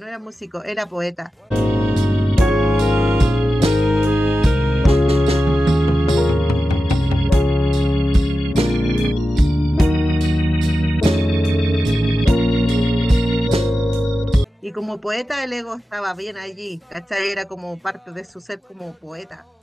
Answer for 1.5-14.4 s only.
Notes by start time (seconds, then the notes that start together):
Already playing: G#1 A#2 F#3 G#3 A#3 C#4 D#4 F#4 G#4 A#4 C5
1.55 closed hi-hat
1.96 G1, closed hi-hat, tambourine
2.37 G#1 G#2 F3 G#3 C#4 F4 G#4 C#5, kick, closed hi-hat
2.41 F#4
2.48 G#4
2.79 A#4, closed hi-hat, tambourine
3.20 A#1 G#4, kick, closed hi-hat, tambourine
3.60 G#1 G#2 D#3 G#3 C4 D#4 G4 G#4, snare, closed hi-hat, tambourine
3.64 G#4 A#4
4.03 G#4, closed hi-hat
4.43 C2 A#4, kick, closed hi-hat, tambourine
4.83 C#2 C#3 F3 G#3 C#4 F4 G#4, kick, snare
4.89 G#4
5.08 snare
5.26 snare, tambourine
5.47 high tom
5.67 D#2, high tom, tambourine
5.88 mid tom
6.07 C#4 F4 G#4, mid tom, tambourine
6.17 A#4
6.29 mid tom
6.49 mid tom
6.70 floor tom
6.90 C2, floor tom, tambourine
7.11 floor tom
7.29 C#2 C#3 F3 G#3 C#4 F4 G#4, kick, closed hi-hat
7.73 closed hi-hat, tambourine
8.14 kick, closed hi-hat, tambourine
8.54 A#1 A#2 D3 G#3 A#3 C4 D4 F4 A#4, snare, closed hi-hat, tambourine
8.94 G#4, closed hi-hat
9.17 F4
9.37 D2 D4, kick, closed hi-hat, tambourine
9.73 D4
9.78 D#2 D#3 F#3 A#3 D#4 F#4 A#4, kick, closed hi-hat
10.21 closed hi-hat, tambourine
10.61 closed hi-hat, tambourine
11.01 F2 D#3 A3 C#4 D#4 F4 G#4 A4 C#5, closed hi-hat, tambourine
11.06 snare
11.45 closed hi-hat
11.85 A1 G#4, closed hi-hat, tambourine
12.25 A#1 A#2 F3 A#3 C#4 F4 A#4, kick, closed hi-hat
12.69 G#4, closed hi-hat, tambourine
13.03 A4
13.09 A#4, kick, closed hi-hat, tambourine
13.49 G#1 C#4 F4 C5, closed hi-hat, tambourine
13.53 snare
13.93 closed hi-hat
14.28 A#4
14.32 G1 G#4, kick, closed hi-hat, tambourine